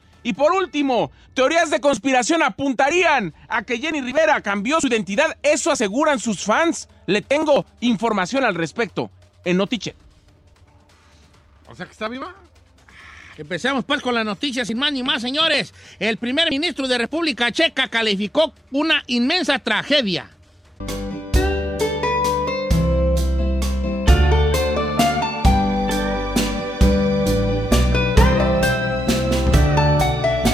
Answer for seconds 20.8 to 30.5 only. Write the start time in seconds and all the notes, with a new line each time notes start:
Already playing: G1 D5
20.87 G3 D4 G4 B4, cross-stick, closed hi-hat
21.10 D4 G4 B4
21.33 D2 G3 D4 G4 B4, kick, closed hi-hat
21.78 G3 D4 G4 A4 B4, closed hi-hat
22.03 B4
22.24 G3 D4 G4 B4, cross-stick, closed hi-hat
22.47 C5
22.70 C2 C3 E3 G3 C4 E4 C5, kick, closed hi-hat
23.16 G3 C4 E4 C5, closed hi-hat
23.38 G3 C4 E4 C5
23.61 G3 C4 E4 C5, cross-stick, closed hi-hat
23.83 G3 C4 E4 C5
24.07 D2 D3 A3 D4 F4 F#4 A4 D5 F#5 D6, kick, closed hi-hat
24.31 A4
24.53 A3 D4 F#4 A4 C5, closed hi-hat
24.76 A3 D4 F#4 A4 D5
24.98 A3 D4 F#4 A4 F5, snare, closed hi-hat
25.22 A5
25.44 G1 G3 B3 D4 G4 B4 D5 G5, kick, closed hi-hat
25.89 G3 D4 G4 A4 B4 D5 G5, closed hi-hat
26.12 D4 G4 B4
26.35 G3 D4 G4 B4, snare, closed hi-hat
26.58 D4 G4 B4
26.81 D2 G3 D4 G4 B4, kick, closed hi-hat
27.25 A1 G3 D4 G4 B4, closed hi-hat
27.49 D4 G4 B4
27.71 B1 G3 D4 G4 B4 D5, snare, closed hi-hat
27.94 D4 G4 B4
28.17 C2 C3 E3 G3 C4 E4 G4 B4 C5 D5 E5 G5 E6, kick, closed hi-hat
28.37 C5 D5
28.43 E5
28.61 B1 G3 C4 E4 C5, closed hi-hat
29.07 C2 G3 C4 E4 C5, snare, closed hi-hat
29.31 C4 E4 G4 C5, snare
29.47 floor tom
29.52 D2 D3 A3 D4 F#4 A4 D5 E5 F#5 G5 D6, kick, closed hi-hat
29.76 D5 F#5 A5
29.98 B1 A3 D4 F#4 D5 F#5, closed hi-hat
30.24 E5
30.44 A1 A3 D4 F#4 D5 F#5, snare, closed hi-hat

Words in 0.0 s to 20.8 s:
Y por último, teorías de conspiración apuntarían a que Jenny Rivera cambió su identidad. Eso aseguran sus fans. Le tengo información al respecto en Notiche. O sea, que está viva. Empecemos pues con las noticias sin más ni más, señores. El primer ministro de República Checa calificó una inmensa tragedia